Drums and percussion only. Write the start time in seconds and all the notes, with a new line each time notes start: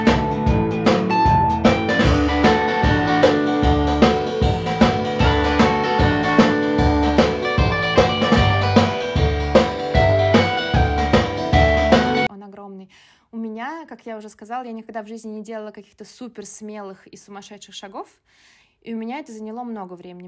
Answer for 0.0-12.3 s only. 0.07 snare, closed hi-hat
0.31 closed hi-hat
0.46 kick, closed hi-hat
0.70 closed hi-hat
0.86 snare, closed hi-hat
1.10 closed hi-hat
1.25 kick, closed hi-hat
1.49 closed hi-hat
1.65 kick, snare, closed hi-hat
1.88 snare
1.99 snare
2.04 kick, crash
2.28 ride
2.44 snare, ride
2.68 ride
2.83 kick, snare, ride
3.07 ride
3.23 snare, ride
3.47 ride
3.62 kick, snare, ride
3.87 snare, ride
4.02 snare, ride
4.26 ride
4.41 kick, ride
4.66 snare, ride
4.81 kick, snare, ride
5.04 ride
5.20 kick, ride
5.44 snare, ride
5.59 snare, ride
5.83 ride
5.99 kick, snare, ride
6.23 ride
6.38 snare, ride
6.62 ride
6.78 kick, ride
7.02 snare, ride
7.18 snare, ride
7.42 ride
7.58 kick, ride
7.82 ride
7.97 kick, snare, ride
8.21 snare
8.32 snare
8.37 kick, ride, splash
8.61 snare, ride
8.76 snare, ride
9.00 ride
9.15 kick, ride
9.40 ride
9.55 snare, ride
9.79 ride
9.94 kick, snare, ride
10.19 ride
10.34 snare, ride
10.58 ride
10.74 kick, snare, ride
10.97 snare, ride
11.13 kick, snare, ride
11.37 ride
11.53 kick, ride
11.77 snare, ride
11.92 snare, ride
12.16 ride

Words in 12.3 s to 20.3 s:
Он огромный. У меня, как я уже сказала, я никогда в жизни не делала каких-то супер смелых и сумасшедших шагов. И у меня это заняло много времени.